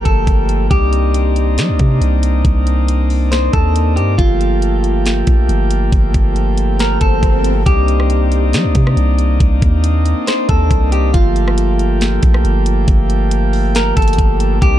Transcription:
Already playing: pipe organ F3 A3 A#3 G4
0.05 808-style bass G1, clean electric guitar A4, kick, closed hi-hat
0.27 808-style bass G1, kick, closed hi-hat
0.49 closed hi-hat
0.71 808-style bass C2, pipe organ C4 D4 D#4, clean electric guitar G4, kick, closed hi-hat
0.93 closed hi-hat
1.14 closed hi-hat
1.36 closed hi-hat
1.58 808-style bass G3, snare, closed hi-hat
1.69 808-style bass C2
1.79 808-style bass C3, kick, closed hi-hat
2.01 808-style bass C2, closed hi-hat
2.23 closed hi-hat
2.45 808-style bass C2, kick, closed hi-hat
2.67 closed hi-hat
2.88 closed hi-hat
3.10 open hi-hat
3.32 clean electric guitar C5, snare, closed hi-hat
3.53 808-style bass D#2, clean electric guitar A4, kick, closed hi-hat
3.76 closed hi-hat
3.96 808-style bass G2, clean electric guitar G4, closed hi-hat
4.18 808-style bass G1, pipe organ F3 A3 A#3 G4, clean electric guitar F4, kick, closed hi-hat, swell
4.41 closed hi-hat
4.62 closed hi-hat
4.84 closed hi-hat
5.06 snare, closed hi-hat
5.27 808-style bass A#1, kick, closed hi-hat
5.49 808-style bass G1, closed hi-hat
5.71 closed hi-hat
5.92 808-style bass G1, kick, closed hi-hat
6.14 808-style bass G1, kick, closed hi-hat
6.36 closed hi-hat
6.58 closed hi-hat
6.79 clean electric guitar A#4, snare, closed hi-hat
7.01 808-style bass G1, clean electric guitar A4, kick, closed hi-hat
7.23 808-style bass G1, kick, closed hi-hat
7.44 closed hi-hat
7.66 808-style bass C2, pipe organ A#3 C4 D4 D#4, clean electric guitar G4, kick, closed hi-hat
7.88 closed hi-hat
8.00 cross-stick
8.10 closed hi-hat
8.32 closed hi-hat
8.53 808-style bass G3, snare, closed hi-hat
8.64 808-style bass C2
8.75 808-style bass C3, kick, closed hi-hat
8.87 cross-stick
8.97 808-style bass C2, closed hi-hat
9.19 closed hi-hat
9.40 808-style bass C2, kick, closed hi-hat
9.62 808-style bass D#2, kick, closed hi-hat
9.84 closed hi-hat
10.06 closed hi-hat
10.27 clean electric guitar C5, snare, closed hi-hat
10.49 808-style bass D#2, clean electric guitar A4, kick, closed hi-hat
10.71 808-style bass C2, kick, closed hi-hat
10.92 clean electric guitar G4, closed hi-hat
11.14 808-style bass G1, pipe organ F3 A3 G4, clean electric guitar F4, kick, closed hi-hat
11.36 closed hi-hat
11.48 cross-stick
11.58 closed hi-hat
11.79 closed hi-hat
12.01 snare, closed hi-hat
12.23 808-style bass A#1, kick, closed hi-hat
12.34 cross-stick
12.45 808-style bass G1, closed hi-hat
12.66 closed hi-hat
12.88 808-style bass G1, kick, closed hi-hat
13.10 closed hi-hat
13.31 closed hi-hat
13.53 open hi-hat
13.75 clean electric guitar A#4, snare, closed hi-hat
13.97 808-style bass G1, clean electric guitar A4, kick, closed hi-hat
14.02 closed hi-hat
14.08 closed hi-hat
14.13 closed hi-hat
14.18 808-style bass G1, kick, closed hi-hat
14.40 closed hi-hat
14.62 808-style bass C2, pipe organ C4 D4 D#4, clean electric guitar G4, kick, closed hi-hat

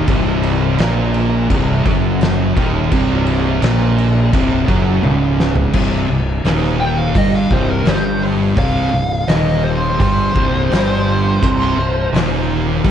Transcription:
0.08 fingered electric bass C1, distorted electric guitar C2 C3, kick, crash
0.43 crash
0.78 fingered electric bass A#1, distorted electric guitar A#2 A#3, snare, crash
1.14 crash
1.49 fingered electric bass C1, distorted electric guitar C2 C3, kick, crash
1.85 fingered electric bass F#1, distorted electric guitar F#2 F#3, kick, crash
2.21 snare, crash
2.56 fingered electric bass D#1, distorted electric guitar D#2 D#3, kick, crash
2.91 fingered electric bass C1, distorted electric guitar C2 C3, kick, crash
3.27 crash
3.62 fingered electric bass A#1, distorted electric guitar A#2 A#3, snare, crash
3.98 crash
4.33 fingered electric bass C1, distorted electric guitar C2 C3, kick, crash
4.68 fingered electric bass F#1, distorted electric guitar F#2 F#3, kick, crash
5.03 fingered electric bass C#1, distorted electric guitar C#2 C#3, high tom
5.40 snare
5.56 floor tom
5.73 fingered electric bass C1, distorted electric guitar C2 C3, kick, crash
6.09 fingered electric bass C1, distorted electric guitar C2
6.45 fingered electric bass D#1, distorted electric guitar D#2 D#3, snare, open hi-hat
6.64 snare
6.80 lead electric guitar G5
6.98 lead electric guitar F5
7.15 fingered electric bass G1, distorted electric guitar G2 G3, lead electric guitar D#5, kick, open hi-hat
7.35 lead electric guitar F5
7.51 fingered electric bass C1, distorted electric guitar C2 C3, lead electric guitar C5, kick
7.70 lead electric guitar A#4
7.85 fingered electric bass G1, distorted electric guitar G2 G3, lead electric guitar C5, snare, open hi-hat
8.57 fingered electric bass C1, distorted electric guitar C2 C3, lead electric guitar F5, kick, open hi-hat
8.92 fingered electric bass C1, distorted electric guitar C2
9.28 fingered electric bass D#1, distorted electric guitar D#2 D#3, lead electric guitar D#5, snare, open hi-hat
9.48 snare
9.64 lead electric guitar C5
10.00 fingered electric bass G1, distorted electric guitar G2 G3, lead electric guitar C5, kick, open hi-hat
10.36 fingered electric bass C1, distorted electric guitar C2 C3, kick
10.72 fingered electric bass G1, distorted electric guitar G2 G3, snare, open hi-hat
11.42 fingered electric bass C1, distorted electric guitar C2 C3, kick, crash
11.76 fingered electric bass C1, distorted electric guitar C2
12.13 fingered electric bass D#1, distorted electric guitar D#2 D#3, snare, open hi-hat
12.85 fingered electric bass G1, distorted electric guitar G2 G3, kick, open hi-hat

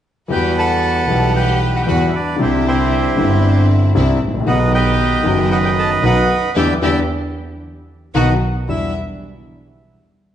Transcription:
0.28 grand piano E2 E3 G3 B3 F#4, double bass E2, string section G3 E4 F#4, violin G4, bandoneon B4 G5
0.57 violin A4, bandoneon F#5 A5
1.07 double bass B1, grand piano B1 B2 E3 G3 B3, string section G3 E4 G4
1.12 grand piano G4
1.36 violin G4, bandoneon B4 G5
1.76 violin F#4, bandoneon F#5
1.83 grand piano E3, violin G4, bandoneon G5
1.87 grand piano E2 G3 B3 F#4, double bass E2, string section G3 E4 F#4, violin F#4, bandoneon F#5
2.07 violin E4, bandoneon E5
2.14 violin D4, bandoneon D5
2.36 grand piano C2 C3 D3 G3 C4, double bass C2, string section C4 D4 E4
2.41 violin C4, grand piano E4, bandoneon E4 G4 C5
2.67 violin C4, bandoneon E4 G4 C5
3.16 double bass G1, grand piano G1 G2 D3 G3 C4, string section C4 D4 E4
3.20 grand piano E4
3.95 grand piano C2 C3 D3 G3 C4 E4, double bass C2, string section C4 D4 E4
4.21 double bass A1
4.28 grand piano G#1
4.34 grand piano A1
4.41 grand piano A#1
4.46 double bass B1, grand piano B1 B2 D#3 B3 D#4, string section D#3 B3 D#4, violin F#4, bandoneon B4 D#5 F#5
4.73 violin G4, bandoneon B4 D#5 G5
5.23 double bass F#1, grand piano F#1 F#2 D#3 F#3 B3, string section F#3 B3 D#4
5.27 grand piano F#4
5.50 violin F#4, bandoneon B4 D#5 F#5
5.64 violin G4, bandoneon G5
5.78 violin A4, bandoneon A5
6.02 double bass B1, grand piano B1 B2 D#3 F#3 B3 F#4, string section F#3 B3 D#4, violin B4, bandoneon F#5 B5
6.06 bandoneon D#5
6.55 double bass E2, grand piano D3 E3 G3, string section B3 D4 E4, violin G4, bandoneon D5 E5 G5
6.81 double bass E2, grand piano D3 E3 G3, string section B3 D4 E4, violin G4, bandoneon D5 E5 G5
8.14 double bass B1, grand piano B2 D#3 F#3, string section B3 D#4 F#4, violin F#4, bandoneon B4 D#5 F#5
8.69 double bass E2, grand piano E2 G3 D4 E4, string section G3 D4 E4, violin E5, bandoneon E6

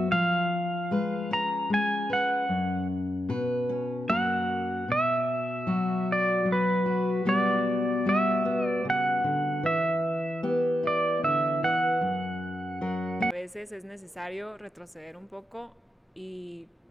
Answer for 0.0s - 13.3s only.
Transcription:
Already playing: steel-string acoustic guitar F#2 B3 F#4, pedal steel guitar E5
0.12 steel-string acoustic guitar F3, pedal steel guitar F5
0.91 steel-string acoustic guitar G#3 B4
1.31 steel-string acoustic guitar C#4, pedal steel guitar A#5
1.70 steel-string acoustic guitar G#3
1.74 pedal steel guitar G#5
2.10 steel-string acoustic guitar B4, pedal steel guitar F#5
2.49 steel-string acoustic guitar F#2
3.29 steel-string acoustic guitar B2 B4
3.69 steel-string acoustic guitar C#4
4.08 steel-string acoustic guitar F#2 A#3 C#4 F#4 A#4, pedal steel guitar F#5
4.88 steel-string acoustic guitar B2, pedal steel guitar E5
5.67 steel-string acoustic guitar F#3 F#4
6.12 pedal steel guitar D5
6.45 steel-string acoustic guitar F#3
6.52 pedal steel guitar B4
6.86 steel-string acoustic guitar F#4
7.25 steel-string acoustic guitar B2 G3 B3 F#4, pedal steel guitar D5
8.05 steel-string acoustic guitar G3 F#4, pedal steel guitar E5
8.45 steel-string acoustic guitar B3
8.67 pedal steel guitar D5
8.85 steel-string acoustic guitar C#3
8.90 pedal steel guitar F#5
9.24 steel-string acoustic guitar D3
9.63 steel-string acoustic guitar E3, pedal steel guitar E5
10.43 steel-string acoustic guitar B3 G4
10.83 steel-string acoustic guitar E4
10.87 pedal steel guitar D5
11.23 steel-string acoustic guitar D3, pedal steel guitar E5
11.63 steel-string acoustic guitar E3, pedal steel guitar F#5
12.01 steel-string acoustic guitar F#2
12.81 steel-string acoustic guitar F#3 A#4
13.20 steel-string acoustic guitar A#3, pedal steel guitar F#5

